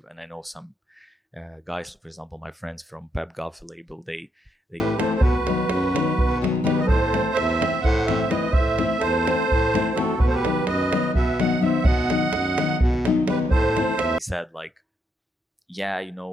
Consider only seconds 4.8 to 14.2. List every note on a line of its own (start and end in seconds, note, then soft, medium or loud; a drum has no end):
4.80 4.94 A2 medium
4.80 4.93 E3 medium
4.80 4.93 A3 medium
4.80 4.93 C4 medium
4.80 4.94 E4 medium
4.80 4.97 G4 medium
4.80 4.99 B4 medium
4.98 5.15 E3 medium
4.98 5.16 A3 medium
4.98 5.16 C4 medium
4.98 5.16 E4 medium
4.98 5.13 A4 medium
4.98 5.13 C5 medium
4.98 davul high medium
5.15 5.22 A4 medium
5.15 5.22 C5 medium
5.20 5.37 B2 medium
5.20 6.38 F#4 medium
5.20 6.38 B4 medium
5.20 davul low loud
5.35 davul high soft
5.47 5.64 D#3 medium
5.47 5.64 F#3 medium
5.47 5.64 B3 medium
5.47 5.64 D#4 medium
5.47 davul high medium
5.69 5.99 F#2 medium
5.69 davul high medium
5.83 davul high soft
5.94 6.12 D#3 medium
5.94 6.12 F#3 medium
5.94 6.12 B3 medium
5.94 6.13 D#4 medium
5.94 davul high medium
6.08 davul high soft
6.18 6.59 B2 medium
6.18 davul low medium
6.32 davul high soft
6.42 6.58 D#3 medium
6.42 6.59 F#3 medium
6.42 6.59 B3 medium
6.42 6.59 D#4 medium
6.42 davul high medium
6.55 davul high soft
6.64 6.81 D#3 medium
6.64 6.81 F#3 medium
6.64 6.82 B3 medium
6.64 6.82 D#4 medium
6.64 6.80 G4 medium
6.64 6.79 B4 medium
6.64 davul high medium
6.79 6.87 B4 medium
6.79 6.87 D#5 medium
6.86 7.16 A2 medium
6.86 7.32 A4 medium
6.86 7.37 C5 medium
6.86 davul low medium
7.13 7.30 E3 medium
7.13 7.30 A3 medium
7.13 7.30 C4 medium
7.13 7.30 E4 medium
7.13 davul high medium
7.34 7.64 E2 medium
7.34 7.80 C5 medium
7.34 7.85 E5 loud
7.34 davul high medium
7.50 davul high soft
7.61 7.78 E3 medium
7.61 7.78 A3 soft
7.61 7.78 C4 soft
7.61 7.79 E4 medium
7.61 davul high medium
7.74 davul high soft
7.82 8.25 A2 loud
7.82 8.06 C5 medium
7.82 8.06 F#5 medium
7.82 davul low medium
8.06 8.25 E3 medium
8.06 8.25 A3 medium
8.06 8.25 C4 medium
8.06 8.29 C5 medium
8.06 8.30 E5 medium
8.06 davul high medium
8.11 8.26 E4 medium
8.29 8.47 E3 medium
8.29 8.47 A3 medium
8.29 8.47 C4 medium
8.29 8.48 E4 medium
8.29 8.51 B4 medium
8.29 8.53 D#5 medium
8.29 davul high medium
8.51 8.81 A2 medium
8.51 8.97 C5 medium
8.51 9.03 E5 loud
8.51 davul low medium
8.78 8.95 E3 medium
8.78 8.95 A3 medium
8.78 8.96 C4 medium
8.78 8.96 E4 medium
8.78 davul high medium
8.99 9.30 E2 medium
8.99 9.91 A4 medium
8.99 9.99 C5 loud
8.99 davul high medium
9.14 davul high soft
9.27 9.44 E3 medium
9.27 9.44 A3 medium
9.27 9.44 C4 medium
9.27 9.44 E4 medium
9.27 davul high medium
9.39 davul high soft
9.49 9.75 A2 medium
9.49 davul low medium
9.74 9.90 E3 medium
9.74 9.91 A3 medium
9.74 9.91 C4 medium
9.74 9.91 E4 medium
9.74 davul high medium
9.87 davul high soft
9.95 10.13 E3 medium
9.95 10.13 A3 medium
9.95 10.13 C4 medium
9.95 10.14 E4 medium
9.95 10.16 F#4 medium
9.95 10.19 A4 medium
9.95 davul high medium
10.17 10.48 B2 medium
10.17 10.25 F#4 medium
10.17 10.26 B4 medium
10.17 davul low medium
10.28 10.34 A4 medium
10.28 10.35 C5 medium
10.33 10.64 G4 medium
10.33 10.65 B4 loud
10.44 10.61 D#3 medium
10.44 10.61 F#3 medium
10.44 10.62 B3 medium
10.44 10.62 D#4 medium
10.44 davul high medium
10.65 10.96 F#2 medium
10.65 11.11 B4 medium
10.65 11.12 D#5 loud
10.65 davul high medium
10.92 11.09 D#3 medium
10.92 11.09 F#3 medium
10.92 11.10 B3 medium
10.92 11.10 D#4 medium
10.92 davul high medium
11.04 davul high soft
11.14 11.57 B2 medium
11.14 11.38 B4 medium
11.14 11.38 E5 medium
11.14 davul low medium
11.39 11.56 D#3 medium
11.39 11.56 F#3 medium
11.39 11.56 B3 medium
11.39 11.57 D#4 medium
11.39 11.61 D#5 medium
11.39 11.60 F#5 medium
11.39 davul high medium
11.51 davul high soft
11.61 11.78 D#3 medium
11.61 11.78 F#3 medium
11.61 11.79 B3 medium
11.61 11.79 D#4 medium
11.61 11.84 C5 medium
11.61 11.85 E5 medium
11.84 12.13 B2 medium
11.84 12.78 D#5 medium
11.84 12.77 F#5 medium
11.84 davul low loud
12.09 12.26 D#3 medium
12.09 12.27 F#3 medium
12.09 12.27 B3 medium
12.09 12.27 D#4 medium
12.09 davul high medium
12.22 davul high soft
12.33 12.62 F#2 medium
12.33 davul high medium
12.45 davul high soft
12.58 12.75 D#3 medium
12.58 12.75 F#3 medium
12.58 12.75 B3 medium
12.58 12.76 D#4 medium
12.58 davul high medium
12.69 davul high soft
12.80 13.22 B2 medium
12.80 davul low medium
12.94 davul high soft
13.05 13.22 D#3 medium
13.05 13.22 F#3 medium
13.05 13.22 B3 medium
13.05 13.23 D#4 medium
13.05 davul high medium
13.27 13.44 D#3 medium
13.27 13.44 F#3 medium
13.27 13.45 B3 medium
13.27 13.45 D#4 medium
13.27 13.39 G4 medium
13.27 13.38 B4 medium
13.27 davul high medium
13.39 davul high soft
13.50 13.79 A2 medium
13.50 13.95 A4 medium
13.50 14.00 C5 medium
13.50 davul low medium
13.76 13.92 E3 medium
13.76 13.93 A3 medium
13.76 13.93 C4 medium
13.76 13.93 E4 medium
13.76 davul high medium
13.97 14.18 E2 medium
13.97 14.18 C5 medium
13.97 14.18 E5 loud
13.97 davul high medium
14.12 davul high soft